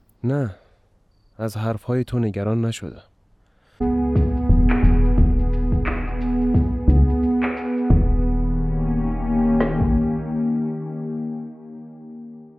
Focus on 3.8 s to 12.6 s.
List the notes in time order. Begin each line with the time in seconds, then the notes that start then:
Already playing: B3 G#4
3.81 C#2, shaker
4.16 kick, shaker
4.37 shaker
4.49 D#1, shaker
4.70 clap
4.83 D#1, shaker
5.05 shaker
5.18 D#1, kick, shaker
5.39 shaker
5.53 shaker
5.72 kick, shaker
5.86 clap, shaker
6.08 shaker
6.21 shaker
6.41 shaker
6.54 kick, shaker
6.88 C#2, shaker
7.10 shaker
7.23 shaker
7.43 clap
7.57 shaker
7.77 shaker
7.90 D#1 D#3, kick
8.04 A#3
8.15 C#4
8.23 G4
9.60 snare
9.81 kick